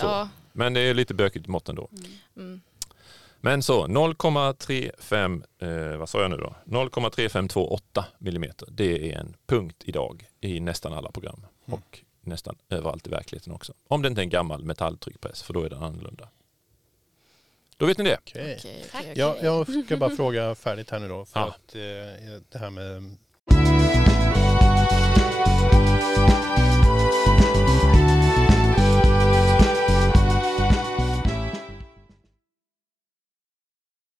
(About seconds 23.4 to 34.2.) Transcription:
23.49 23.84 D2 medium
23.49 24.32 D3 medium
23.49 24.32 B3 medium
23.49 24.32 E4 medium
23.49 24.32 E5 medium
23.49 kick loud
23.49 closed hi-hat medium
23.65 closed hi-hat medium
23.79 open hi-hat medium
23.94 24.04 B1 medium
23.94 closed hi-hat soft
24.06 24.28 A1 loud
24.06 kick loud
24.06 snare loud
24.06 closed hi-hat medium
24.20 closed hi-hat soft
24.32 24.56 G1 loud
24.32 26.80 G3 medium
24.32 25.70 F#4 medium
24.32 25.70 A4 medium
24.32 26.80 B4 medium
24.32 25.69 F#5 medium
24.32 open hi-hat medium
24.49 closed hi-hat soft
24.61 24.83 G1 medium
24.61 kick loud
24.61 closed hi-hat medium
24.77 closed hi-hat soft
24.89 25.12 F#1 medium
24.89 open hi-hat medium
25.03 closed hi-hat soft
25.15 kick medium
25.15 snare loud
25.15 closed hi-hat medium
25.32 closed hi-hat soft
25.45 25.67 F#1 medium
25.45 open hi-hat medium
25.58 closed hi-hat soft
25.72 25.94 G1 loud
25.72 26.82 D4 medium
25.72 26.81 G4 medium
25.72 26.80 G5 medium
25.72 kick loud
25.72 closed hi-hat medium
25.87 closed hi-hat medium
26.01 open hi-hat medium
26.15 26.26 G1 medium
26.15 closed hi-hat soft
26.28 kick loud
26.28 snare loud
26.28 closed hi-hat medium
26.42 closed hi-hat soft
26.56 26.83 B1 medium
26.56 open hi-hat medium
26.72 closed hi-hat soft
26.83 27.05 A1 medium
26.83 27.93 A3 medium
26.83 27.93 C#4 medium
26.83 27.93 G4 medium
26.83 27.91 B4 medium
26.83 27.91 B5 loud
26.83 kick loud
26.83 closed hi-hat medium
26.99 closed hi-hat soft
27.12 open hi-hat medium
27.26 27.36 G1 medium
27.26 closed hi-hat soft
27.38 kick loud
27.38 snare loud
27.38 closed hi-hat medium
27.54 27.64 G1 medium
27.54 closed hi-hat soft
27.67 27.78 C2 medium
27.67 open hi-hat medium
27.80 27.92 C#2 medium
27.80 closed hi-hat soft
27.93 28.27 D2 loud
27.93 28.76 D3 medium
27.93 28.76 B3 medium
27.93 28.76 E4 medium
27.93 28.76 F#4 medium
27.93 28.74 A4 medium
27.93 28.74 A5 medium
27.93 kick loud
27.93 closed hi-hat medium
28.08 closed hi-hat medium
28.22 open hi-hat medium
28.36 28.46 B1 medium
28.36 closed hi-hat soft
28.49 28.71 A1 medium
28.49 kick loud
28.49 snare loud
28.49 closed hi-hat medium
28.64 closed hi-hat soft
28.76 28.98 G1 loud
28.76 31.23 G3 medium
28.76 30.11 G4 medium
28.76 30.13 G4 medium
28.76 30.13 A4 medium
28.76 30.13 B4 medium
28.76 30.12 G5 medium
28.76 open hi-hat medium
28.93 closed hi-hat soft
29.04 29.33 G1 medium
29.04 kick loud
29.04 closed hi-hat medium
29.20 closed hi-hat soft
29.33 29.54 F#1 medium
29.33 open hi-hat medium
29.48 closed hi-hat soft
29.59 kick medium
29.59 snare loud
29.59 closed hi-hat medium
29.75 closed hi-hat medium
29.88 30.09 F#1 medium
29.88 open hi-hat medium
30.01 closed hi-hat soft
30.13 30.36 G1 medium
30.13 31.25 D4 medium
30.13 31.22 F#4 medium
30.13 31.25 F#4 medium
30.13 31.24 B4 medium
30.13 31.22 F#5 loud
30.13 kick loud
30.13 closed hi-hat medium
30.30 closed hi-hat medium
30.43 open hi-hat medium
30.58 30.68 G1 medium
30.58 closed hi-hat soft
30.70 kick loud
30.70 snare loud
30.70 closed hi-hat medium
30.84 closed hi-hat soft
30.98 31.20 B1 medium
30.98 open hi-hat medium
31.14 closed hi-hat soft
31.25 31.47 A1 medium
31.25 32.35 A3 medium
31.25 32.35 C#4 medium
31.25 32.34 E4 medium
31.25 32.35 G4 medium
31.25 32.34 E5 medium
31.25 kick loud
31.25 snare medium
31.53 snare medium
31.68 31.78 G1 medium
31.80 kick medium
31.96 32.06 G1 medium
32.09 32.20 G1 medium
32.09 snare medium
32.24 32.34 G#1 medium
32.24 snare medium

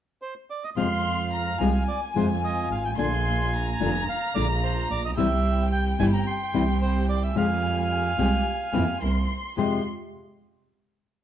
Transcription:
0.22 0.34 C5 medium
0.50 0.64 D5 soft
0.64 0.70 D#5 soft
0.76 1.56 F2 medium
0.76 0.85 C3 medium
0.76 0.86 F3 medium
0.76 0.86 G#3 medium
0.76 1.56 G#3 medium
0.76 0.86 C4 medium
0.76 1.56 C4 soft
0.76 1.56 F4 medium
0.76 0.86 F4 medium
0.76 1.84 F5 medium
0.76 1.28 C6 medium
1.33 1.58 A#5 medium
1.60 1.83 C2 medium
1.60 1.69 C3 medium
1.60 1.69 F3 medium
1.60 1.83 G#3 medium
1.60 1.69 G#3 medium
1.60 1.83 C4 soft
1.60 1.69 C4 medium
1.60 1.83 F4 medium
1.60 1.69 F4 medium
1.60 2.98 G#5 medium
1.88 2.01 D5 medium
2.15 2.70 F2 medium
2.15 2.24 C3 medium
2.15 2.24 F3 medium
2.15 2.94 G#3 medium
2.15 2.24 G#3 medium
2.15 2.94 C4 medium
2.15 2.25 C4 medium
2.15 2.94 F4 medium
2.15 2.25 F4 medium
2.15 2.29 C5 medium
2.44 2.69 D#5 medium
2.71 2.98 G#1 soft
2.71 2.84 F5 medium
2.85 2.91 G5 medium
2.97 3.76 A#1 medium
2.97 3.06 D3 medium
2.97 3.76 A#3 medium
2.97 3.07 A#3 medium
2.97 3.76 D4 medium
2.97 3.07 D4 medium
2.97 3.76 F4 medium
2.97 3.07 F4 medium
2.97 4.04 G#5 medium
2.97 3.53 C6 medium
3.53 5.17 A#5 medium
3.80 4.03 F1 medium
3.80 3.89 D3 medium
3.80 3.89 A#3 medium
3.80 4.03 A#3 medium
3.80 3.89 D4 medium
3.80 4.04 D4 medium
3.80 3.89 F4 medium
3.80 4.04 F4 medium
4.09 4.34 F5 medium
4.35 4.90 A#1 medium
4.35 4.44 D3 medium
4.35 5.13 A#3 medium
4.35 4.44 A#3 medium
4.35 5.13 D4 medium
4.35 4.44 D4 medium
4.35 5.13 F4 medium
4.35 4.44 F4 medium
4.35 4.47 D5 medium
4.64 4.88 C5 medium
4.91 5.18 A#1 medium
4.91 5.03 D5 medium
5.05 5.11 D#5 medium
5.17 5.95 C2 medium
5.17 5.26 C3 medium
5.17 5.26 E3 medium
5.17 5.26 G3 medium
5.17 5.95 C4 medium
5.17 5.27 C4 medium
5.17 5.95 E4 medium
5.17 5.27 E4 medium
5.17 5.95 G4 medium
5.17 5.68 E5 medium
5.17 7.32 G5 medium
5.72 5.84 G5 medium
5.99 6.22 G1 medium
5.99 6.08 C3 medium
5.99 6.08 E3 medium
5.99 6.08 G3 medium
5.99 6.22 C4 medium
5.99 6.08 C4 medium
5.99 6.22 E4 medium
5.99 6.08 E4 medium
5.99 6.22 G4 medium
5.99 6.06 G#5 medium
6.13 6.25 A#5 medium
6.27 6.77 C6 medium
6.53 7.32 C2 medium
6.53 6.63 C3 medium
6.53 6.63 E3 medium
6.53 6.63 G3 medium
6.53 7.31 C4 medium
6.53 6.63 C4 medium
6.53 7.31 E4 medium
6.53 6.63 E4 medium
6.53 7.31 G4 medium
6.82 7.07 C5 medium
7.09 7.23 D5 medium
7.23 7.35 E5 medium
7.35 8.14 F2 medium
7.35 7.44 C3 medium
7.35 7.44 F3 medium
7.35 8.14 G3 medium
7.35 8.13 G#3 medium
7.35 7.45 G#3 medium
7.35 7.45 C4 medium
7.35 8.14 F4 medium
7.35 7.45 G4 medium
7.35 8.98 F5 medium
7.35 9.01 G#5 medium
8.17 8.41 C2 medium
8.17 8.27 C3 medium
8.17 8.27 F3 medium
8.17 8.41 G#3 medium
8.17 8.27 G#3 medium
8.17 8.27 C4 medium
8.17 8.41 F4 medium
8.17 8.41 G4 medium
8.17 8.27 G4 medium
8.72 8.97 F2 medium
8.72 8.82 C3 medium
8.72 8.82 E3 medium
8.72 8.96 G#3 medium
8.72 8.82 A#3 medium
8.72 8.82 C4 medium
8.72 8.83 E4 medium
8.72 8.96 F4 medium
8.72 8.97 G4 medium
9.00 9.25 C2 medium
9.00 9.24 C4 medium
9.00 9.24 E4 soft
9.00 9.25 A#4 medium
9.00 9.56 C6 medium
9.57 9.79 F2 medium
9.57 9.81 F2 soft
9.57 9.79 C3 medium
9.57 9.79 F3 medium
9.57 9.80 G#3 soft
9.57 9.80 G#3 medium
9.57 9.80 C4 medium
9.57 9.80 F4 soft
9.57 9.80 G4 soft
9.57 9.80 G4 medium
9.57 9.83 C6 medium

